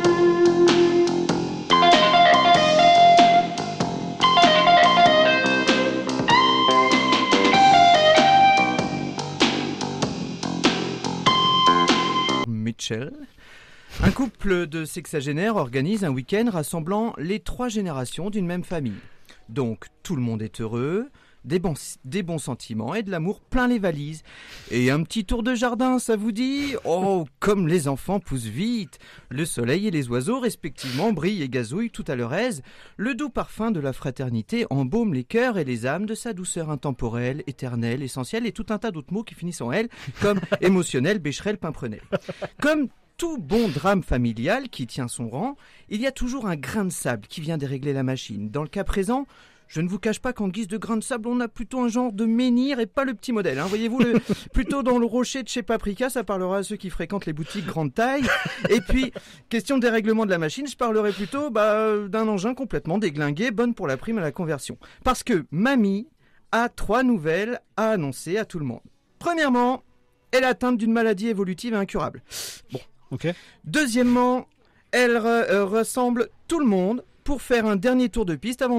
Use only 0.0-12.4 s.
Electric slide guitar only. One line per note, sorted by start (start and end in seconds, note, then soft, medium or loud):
0.00 1.04 F4 loud
1.73 1.85 C6 loud
1.82 1.90 F5 medium
1.94 2.06 D#5 loud
2.02 2.11 C6 medium
2.13 2.32 F5 medium
2.25 2.30 D#5 loud
2.34 2.47 C6 loud
2.45 2.53 F5 medium
2.57 2.76 D#5 medium
2.79 3.38 F5 loud
4.24 4.35 C6 loud
4.37 4.43 F5 loud
4.47 4.57 D#5 medium
4.55 4.62 C6 medium
4.67 4.84 F5 medium
4.77 4.80 D#5 loud
4.86 4.98 C6 medium
4.97 5.04 F5 medium
5.06 5.25 D#5 loud
5.25 5.85 C5 loud
6.29 7.50 C6 loud
7.53 7.73 G5 medium
7.74 7.94 F5 medium
7.94 8.15 D#5 medium
8.15 8.75 G5 loud
11.27 12.44 C6 loud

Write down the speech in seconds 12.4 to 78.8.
Mitchell. Un couple de sexagénaires organise un week-end rassemblant les trois générations d'une même famille. Donc tout le monde est heureux, des bons, des bons sentiments et de l'amour plein les valises. Et un petit tour de jardin, ça vous dit? Oh, comme les enfants poussent vite Le soleil et les oiseaux, respectivement, brillent et gazouillent tout à leur aise. Le doux parfum de la fraternité embaume les cœurs et les âmes de sa douceur intemporelle, éternelle, essentielle et tout un tas d'autres mots qui finissent en elle, comme émotionnel, bécherel, pimprenel. Comme tout bon drame familial qui tient son rang, il y a toujours un grain de sable qui vient dérégler la machine. Dans le cas présent, je ne vous cache pas qu'en guise de grain de sable, on a plutôt un genre de menhir et pas le petit modèle. Hein. Voyez-vous, le, plutôt dans le rocher de chez Paprika, ça parlera à ceux qui fréquentent les boutiques grande taille. Et puis, question de dérèglement de la machine, je parlerai plutôt bah, d'un engin complètement déglingué, bonne pour la prime à la conversion. Parce que mamie a trois nouvelles à annoncer à tout le monde. Premièrement, elle est atteinte d'une maladie évolutive et incurable. Bon. Ok. Deuxièmement, elle re- euh, ressemble tout le monde pour faire un dernier tour de piste avant